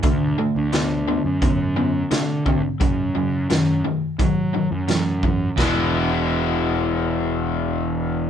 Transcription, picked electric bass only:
\new Staff \with { instrumentName = "Picked electric bass" } { \clef bass \time 4/4 \key e \mixolydian \tempo 4 = 87 d,8 r16 d,4 fis,4~ fis,16 d8 d,16 r16 | fis,8 fis,8 fis,8 r8 fis8. fis,4~ fis,16 | e,,1 | }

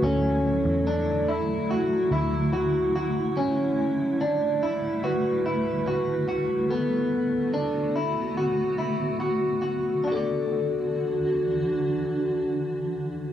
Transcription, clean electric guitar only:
\new Staff \with { instrumentName = "Clean electric guitar" } { \time 4/4 \key d \major \tempo 4 = 72 cis'4 d'8 e'8 fis'8 e'8 fis'8 fis'8 | cis'4 d'8 e'8 fis'8 e'8 fis'8 fis'8 | b4 d'8 e'8 fis'8 e'8 fis'8 fis'8 | <d' fis' a' d''>1 | }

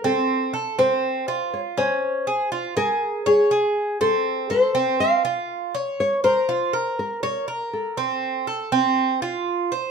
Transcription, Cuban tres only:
\new Staff \with { instrumentName = "Cuban tres" } { \time 4/4 \key bes \minor \tempo 4 = 121 c'4 a'8 c'4 f'4 des'8~ | des'8 aes'8 f'8 aes'4 des''8 aes'4 | c'4 a'8 c'4 f'4 des''8~ | des''8 bes'8 f'8 bes'4 des''8 bes'4 |
c'4 a'8 c'4 f'4 c''8 | }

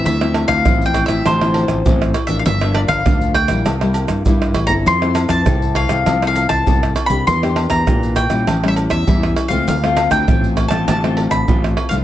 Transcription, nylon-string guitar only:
\new Staff \with { instrumentName = "Nylon-string guitar" } { \time 4/4 \key d \dorian \tempo 4 = 100 << { <f c' e'>16 <f c' e'>8. <f c' e'>8. <f c' e'>8 <f c' e'>8. <f c' e'>8 r16 <f bes d'>16~ | <f bes d'>16 <f bes d'>8. <f bes d'>8 r16 <g bes e'>8 <g bes e'>8. <g bes e'>8. <c' e' a'>16~ | <c' e' a'>16 <c' e' a'>8. <c' e' a'>8. <c' e' a'>8 <c' e' a'>8. <c' e' a'>8. <bes d' g'>16~ | <bes d' g'>16 <bes d' g'>8. <bes d' g'>8 r16 <g cis' e'>8 <g cis' e'>8. <g cis' e'>8. <a c' f'>16~ |
<a c' f'>16 <a c' f'>8. <a c' f'>8. <a c' f'>8 <a c' f'>8. <a c' f'>8. <f a d'>16 | } \\ { d4 a,4 d4 a,4 | g,4 d4 c4 g,4 | f4 c4 f4 c4 | e4 e4 a,4 e4 |
d4 a,4 d4 a,4 | } >> }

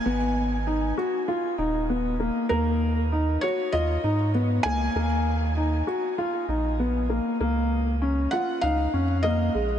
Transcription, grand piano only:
\new Staff \with { instrumentName = "Grand piano" } { \time 4/4 \key dis \minor \tempo 4 = 98 b4 dis'8 fis'8 eis'8 dis'8 b8 ais8 | ais4 dis'8 fis'8 eis'8 dis'8 b8 ais8 | ais4 dis'8 fis'8 eis'8 dis'8 b8 ais8 | ais4 cis'8 eis'8 dis'8 cis'8 ais8 gis8 | }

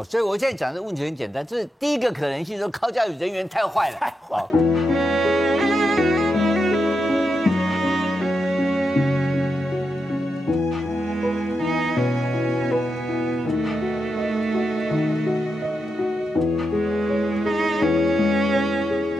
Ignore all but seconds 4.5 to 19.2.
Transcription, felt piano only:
\new Staff \with { instrumentName = "Felt piano" } { \time 4/4 \key cis \minor \tempo 4 = 82 e,8 cis'8 gis'8 cis'8 e,8 gis8 gis'8 cis'8 | fis,8 cis'8 fis'8 cis'8 cis8 cis'8 fis'8 cis'8 | e,8 e'8 b'8 e8 b,8 e'8 b'8 e'8 | dis,8 fis'8 dis''8 fis'8 dis8 fis'8 dis''8 fis'8 |
e,8 gis'8 cis''8 gis'8 e,8 gis8 cis''8 gis'8 | }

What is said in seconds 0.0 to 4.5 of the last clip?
所以我现在讲的问题很简单，这是第一个可能性，说高家瑜人缘太坏了，太坏。